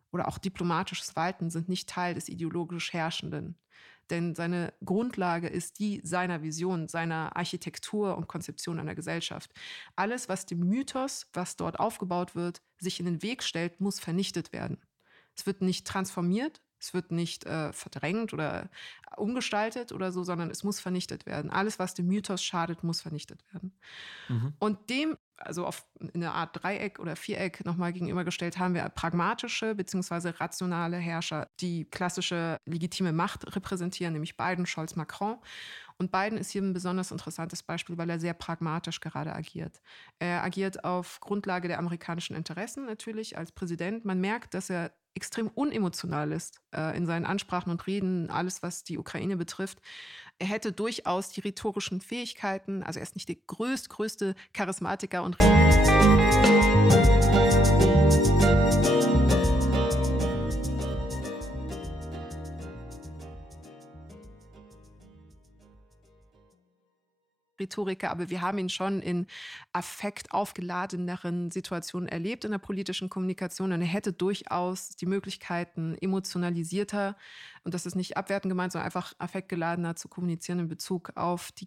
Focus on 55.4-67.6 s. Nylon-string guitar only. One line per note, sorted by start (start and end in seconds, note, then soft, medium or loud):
55.40 55.96 G#3 medium
55.40 55.97 D#4 medium
55.40 55.97 A#4 medium
55.40 55.97 D#5 medium
55.40 55.97 G5 medium
56.00 56.40 G#3 medium
56.00 56.41 D#4 medium
56.00 56.41 G4 medium
56.00 56.41 A#4 medium
56.00 56.42 C5 medium
56.42 56.86 G#3 medium
56.42 56.86 D#4 medium
56.42 56.87 A#4 medium
56.42 56.87 C5 medium
56.42 56.87 G5 medium
56.90 57.30 G3 medium
56.90 57.31 G4 medium
56.90 57.31 A#4 medium
56.90 57.31 D5 medium
56.90 57.32 F5 medium
57.32 57.76 G3 medium
57.32 57.76 G4 medium
57.32 57.77 A#4 medium
57.32 57.77 D5 medium
57.32 57.77 F5 loud
57.80 58.36 G3 medium
57.80 58.36 G4 medium
57.80 58.37 A#4 medium
57.80 58.37 D5 medium
57.80 58.38 G5 medium
58.39 58.80 G3 medium
58.39 58.80 G4 medium
58.39 58.81 A#4 medium
58.39 58.81 D5 medium
58.39 58.81 F5 medium
58.82 59.26 C3 medium
58.82 59.26 C4 medium
58.82 59.27 A#4 medium
58.82 59.27 D5 medium
58.82 59.27 D#5 medium
59.29 59.70 C3 medium
59.29 59.70 C4 medium
59.29 59.71 A#4 medium
59.29 59.71 D5 medium
59.29 59.71 D#5 medium
59.73 60.16 C3 medium
59.73 60.16 C4 medium
59.73 60.17 A#4 medium
59.73 60.17 D5 medium
59.73 60.17 D#5 loud
60.19 60.76 C3 medium
60.19 60.76 C4 medium
60.19 60.76 A#4 medium
60.19 60.77 D5 medium
60.19 60.77 D#5 medium
60.79 61.20 C3 medium
60.79 61.20 C4 medium
60.79 61.20 A#4 medium
60.79 61.21 D5 medium
60.79 61.21 D#5 medium
61.22 61.66 C3 medium
61.22 61.66 C4 medium
61.22 61.66 A#4 medium
61.22 61.67 D5 medium
61.22 61.67 D#5 medium
61.69 62.10 D#3 medium
61.69 62.10 C#4 medium
61.69 62.11 F4 medium
61.69 62.11 G4 medium
61.69 62.11 D#5 medium
62.12 62.56 D#3 medium
62.12 62.56 C#4 medium
62.12 62.56 F4 medium
62.12 62.57 G4 medium
62.12 62.57 D#5 loud
62.59 63.16 D#3 medium
62.59 63.16 C#4 medium
62.59 63.16 F4 medium
62.59 63.17 G4 medium
62.59 63.17 F5 medium
63.19 63.60 D#3 medium
63.19 63.60 C#4 medium
63.19 63.61 F4 medium
63.19 63.61 G4 medium
63.19 63.61 D#5 medium
63.63 64.06 D#3 medium
63.63 64.06 C#4 medium
63.63 64.07 F4 medium
63.63 64.07 G4 medium
63.63 64.07 D#5 medium
64.09 64.50 G#3 medium
64.09 64.50 D#4 medium
64.09 64.51 G4 medium
64.09 64.51 A#4 medium
64.09 64.52 C5 medium
64.53 64.96 G#3 medium
64.53 64.97 D#4 medium
64.53 64.97 G4 medium
64.53 64.97 A#4 medium
64.53 64.98 C5 loud
65.00 65.56 G#3 medium
65.00 65.57 D#4 medium
65.00 65.57 G4 medium
65.00 65.57 A#4 medium
65.00 65.58 D#5 medium
65.59 66.00 G#3 medium
65.59 66.00 D#4 medium
65.59 66.01 G4 medium
65.59 66.01 A#4 medium
65.59 66.01 C5 medium
66.03 66.30 G#3 medium
66.03 66.30 D#4 medium
66.03 66.31 G4 medium
66.03 66.31 A#4 medium
66.03 66.31 C5 medium
66.32 66.49 G#3 medium
66.32 66.49 D#4 medium
66.32 66.50 G4 medium
66.32 66.50 A#4 medium
66.32 66.50 C5 medium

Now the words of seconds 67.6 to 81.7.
Rhetoriker, aber wir haben ihn schon in affekt aufgeladeneren Situationen erlebt in der politischen Kommunikation und er hätte durchaus die Möglichkeiten, emotionalisierter, und das ist nicht abwertend gemeint, sondern einfach affektgeladener zu kommunizieren in Bezug auf die